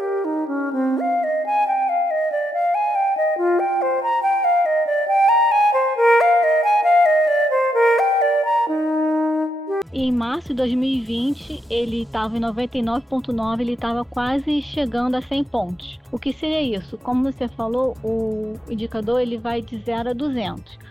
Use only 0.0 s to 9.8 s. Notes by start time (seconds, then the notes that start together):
0.00 G4
0.25 D#4
0.48 C#4
0.73 C4
0.99 F5
1.24 D#5
1.46 G#5
1.67 G5
1.89 F5
2.11 D#5
2.32 D5
2.54 F5
2.75 G#5
2.95 G5
3.17 D#5
3.38 F4
3.60 G5
3.82 C5
4.03 A#5
4.23 G5
4.44 F5
4.66 D#5
4.87 D5
5.08 G5
5.29 A#5
5.52 G#5
5.74 C5
5.97 A#4
6.21 F5
6.43 D#5
6.64 G#5
6.84 F5
7.06 D#5
7.28 D5
7.51 C5
7.74 A#4
7.99 G5
8.22 D5
8.45 A#5
8.68 D#4
9.68 G4